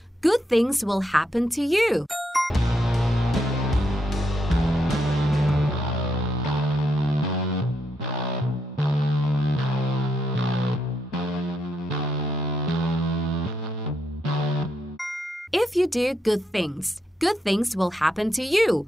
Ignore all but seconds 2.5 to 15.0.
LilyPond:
<<
  \new Staff \with { instrumentName = "Distorted electric guitar" } { \clef bass \time 4/4 \key b \minor \tempo 4 = 77 bes,4 c8 g,4 e,8 d4 | b,,4 d,4 fis,8 b,,8 b,,8 b,,8 | d,4 c,4 b,,8 b,,8 eis,4 | d,4 e,4 a,8 d,8 d,8 d,8 | }
  \new Staff \with { instrumentName = "Fingered electric bass" } { \clef bass \time 4/4 \key b \minor bes,,4 c,8 g,,4 e,,8 d,4 | r1 | r1 | r1 | }
  \new DrumStaff \with { instrumentName = "Drums" } \drummode { \time 4/4 <cymc bd>8 cymc8 <cymc sn>8 <cymc bd>8 cymc8 <cymc bd>8 <cymc sn>8 sn16 tomfh16 | r4 r4 r4 r4 | r4 r4 r4 r4 | r4 r4 r4 r4 | }
>>